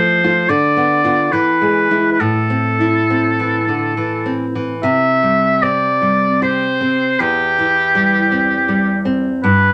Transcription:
Already playing: F3 A3 C5
0.24 A3 F4
0.49 D3 D5
0.77 B3
1.04 B3 F4
1.32 E3 B4
1.61 G#3
1.91 G#3 E4
2.12 B4
2.19 A2 A4
2.50 C4
2.80 E4
3.10 C4
3.39 E3
3.68 D3
3.97 E3
4.26 C4
4.55 E3
4.83 C3 E5
5.23 G3
5.62 C4 D5
6.01 G3
6.42 G4 C5
6.81 C4
7.20 E2 G4
7.58 E3
7.95 G3
8.31 C4
8.68 G3
9.05 C4
9.43 G2 B4

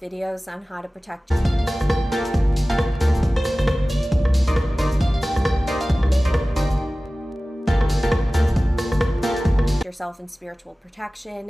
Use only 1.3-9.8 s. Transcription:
Already playing: A#3 F4 A4 D5
1.36 D1, shaker
1.45 F5, kick, closed hi-hat, shaker
1.59 F5
1.67 G5, cross-stick, open hi-hat, shaker
1.80 G1, cross-stick, shaker
1.89 G5, kick, cross-stick, closed hi-hat, shaker
2.12 A#3 F4 G4 A4, open hi-hat, shaker
2.25 closed hi-hat, shaker
2.34 G1, kick, cross-stick, closed hi-hat, shaker
2.56 open hi-hat, shaker
2.70 F1 A#3 F4 G4 A4 F5, closed hi-hat, shaker
2.78 kick, cross-stick, closed hi-hat, shaker
3.01 D2 A#3 F4 G4 A4, open hi-hat, shaker
3.14 D1, shaker
3.23 kick, closed hi-hat, shaker
3.36 C5, cross-stick, closed hi-hat
3.44 cross-stick, open hi-hat, shaker
3.59 G1 C5, cross-stick, closed hi-hat, shaker
3.67 C5, kick, cross-stick, closed hi-hat, shaker
3.89 G1 D5, open hi-hat, shaker
4.03 closed hi-hat, shaker
4.12 C2 D#4 G4, kick, closed hi-hat, shaker
4.25 cross-stick
4.34 open hi-hat, shaker
4.47 A#1 D#4 A#4 C5 D5, closed hi-hat, shaker
4.56 kick, cross-stick, closed hi-hat, shaker
4.78 G1 D#4 A#4 C5 D5, open hi-hat, shaker
4.92 G1, shaker
5.01 F5, kick, closed hi-hat, shaker
5.14 F5
5.22 G5, cross-stick, open hi-hat, shaker
5.36 C2, cross-stick, shaker
5.45 G5, kick, cross-stick, closed hi-hat, shaker
5.67 D#4 A#4 C5 D5, open hi-hat, shaker
5.80 F5, closed hi-hat, shaker
5.89 C2 F5, kick, cross-stick, closed hi-hat, shaker
6.03 cross-stick
6.12 D5, open hi-hat, shaker
6.25 A#1 D#4 A#4 C5 D5, closed hi-hat, shaker
6.34 kick, cross-stick, closed hi-hat, shaker
6.56 G1 D#4 A#4 C5 D5 G5, open hi-hat, shaker
6.70 G1, shaker
7.67 G1 A#3 F4 G4 A4 D5, kick, closed hi-hat, shaker
7.81 A#3, cross-stick
7.86 A5, shaker
7.90 open hi-hat
8.03 F1 A#3 F4 G4 A4, closed hi-hat, shaker
8.12 kick, cross-stick, closed hi-hat
8.34 D2 A#3 F4 G4 A4, open hi-hat, shaker
8.48 D1, shaker
8.56 kick, closed hi-hat, shaker
8.78 cross-stick, open hi-hat, shaker
8.92 G1, cross-stick, shaker
9.01 kick, cross-stick, closed hi-hat, shaker
9.23 A#3 F4 G4 A4, open hi-hat, shaker
9.36 closed hi-hat, shaker
9.45 G1 G4, kick, cross-stick, closed hi-hat, shaker
9.59 cross-stick
9.67 open hi-hat, shaker

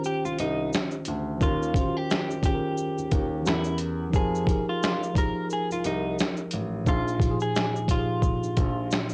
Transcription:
Already playing: D#3 C#4 F4 G4 C5
0.04 G4, shaker
0.25 C2 F4, shaker
0.39 C2 D#4, closed hi-hat, shaker
0.73 finger snap, snare, shaker
0.91 shaker
1.05 D2, closed hi-hat, shaker
1.37 D#2 D#3 C#4 F4, kick, shaker
1.42 F4 G4 A#4
1.62 shaker
1.73 D#3 C#4 F4, kick, closed hi-hat, shaker
1.77 F#4 C5
1.84 G4
1.97 G4
2.10 finger snap, snare, shaker
2.30 shaker
2.42 D#3 C#4 F4 G4, kick, closed hi-hat, shaker
2.46 G4 G#4
2.55 A#4
2.77 shaker
2.98 D#2, shaker
3.11 D#2, kick, closed hi-hat, shaker
3.42 E3 C#4, shaker
3.46 E2 E4 G4 A#4, finger snap, snare
3.64 shaker
3.78 closed hi-hat, shaker
4.10 F3 D#4 G4, kick, shaker
4.14 F2 G#4 A#4
4.35 shaker
4.45 F3 D#4 G4, kick, closed hi-hat, shaker
4.49 G#4 A#4
4.69 F4
4.83 finger snap, snare, shaker
5.03 shaker
5.14 F3 D#4 G4, kick, closed hi-hat, shaker
5.18 G#4 A#4
5.50 G#4, shaker
5.70 C2 F4, shaker
5.84 C2 D#4, closed hi-hat, shaker
6.19 finger snap, snare, shaker
6.37 shaker
6.51 A1, closed hi-hat, shaker
6.84 A#1 A#2 F3 D#4, kick, shaker
6.88 F4 G#4
7.08 shaker
7.18 A#2 F3, kick, closed hi-hat, shaker
7.22 D#4 G4
7.31 G#4
7.40 G#4, shaker
7.56 finger snap, snare, shaker
7.76 shaker
7.86 A#2 F3, kick, closed hi-hat, shaker
7.90 D#4 F4 G4
7.99 G#4
8.22 kick, shaker
8.43 A#1, shaker
8.57 A#1, kick, closed hi-hat, shaker
8.91 finger snap, snare, shaker
9.09 shaker

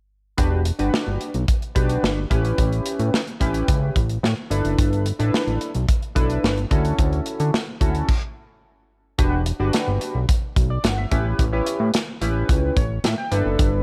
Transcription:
0.38 E1 D4 F#4 G4 B4, kick, closed hi-hat
0.65 closed hi-hat
0.79 G1 D4 F#4 G4 B4, closed hi-hat
0.94 snare
1.07 G1
1.21 closed hi-hat
1.34 B1, closed hi-hat
1.48 kick, closed hi-hat
1.62 closed hi-hat
1.75 B1 D4 F#4 G4 B4, kick, closed hi-hat
1.89 closed hi-hat
2.03 G1, snare
2.30 A1 C#4 E4 G4 B4, kick, closed hi-hat
2.45 closed hi-hat
2.58 A1, kick, closed hi-hat
2.73 closed hi-hat
2.86 closed hi-hat
2.99 A2, closed hi-hat
3.14 snare
3.27 closed hi-hat
3.40 A1 C#4 E4 G4 B4, kick, closed hi-hat
3.54 closed hi-hat
3.68 C#2, kick, closed hi-hat
3.96 A1, kick, closed hi-hat
4.09 closed hi-hat
4.23 A2, snare
4.50 G1 D4 E4 A4 B4, closed hi-hat
4.65 F#1, closed hi-hat
4.78 G1, kick, closed hi-hat
4.93 closed hi-hat
5.06 closed hi-hat
5.19 A1 D4 E4 A4 B4, closed hi-hat
5.34 snare
5.47 A1, closed hi-hat
5.61 closed hi-hat
5.75 B1, closed hi-hat
5.89 kick, closed hi-hat
6.03 closed hi-hat
6.15 B1 D4 E4 A4 B4, kick, closed hi-hat
6.30 closed hi-hat
6.43 G1, snare
6.58 closed hi-hat
6.70 D2 C#4 E4 F#4 A4, kick, closed hi-hat
6.85 closed hi-hat
6.99 D2, kick, closed hi-hat
7.13 closed hi-hat
7.26 closed hi-hat
7.40 D3, closed hi-hat
7.54 snare
7.81 D2 C#4 E4 F#4 A4, kick, closed hi-hat
7.95 closed hi-hat
8.09 kick, crash
9.18 E1 D4 F#4 G4 B4, kick, closed hi-hat
9.46 closed hi-hat
9.60 G1 D4 F#4 G4 B4
9.73 snare, closed hi-hat
9.88 G1
10.01 closed hi-hat
10.15 B1
10.29 kick, closed hi-hat
10.56 B1, kick, closed hi-hat
10.70 D5
10.84 G1 F#5, snare, closed hi-hat
10.98 E5
11.11 A1 C#4 E4 G4 B4, kick, closed hi-hat
11.39 A1, kick, closed hi-hat
11.53 C#4 E4 G4 B4
11.66 closed hi-hat
11.80 A2
11.94 snare, closed hi-hat
12.21 A1 C#4 E4 G4 B4, closed hi-hat
12.49 C#2, kick, closed hi-hat
12.77 A1 C#5, kick, closed hi-hat
13.04 A2 E5, snare, closed hi-hat
13.18 G5
13.31 G1 D4 E4 A4 B4, closed hi-hat
13.45 F#1
13.59 G1, kick, closed hi-hat

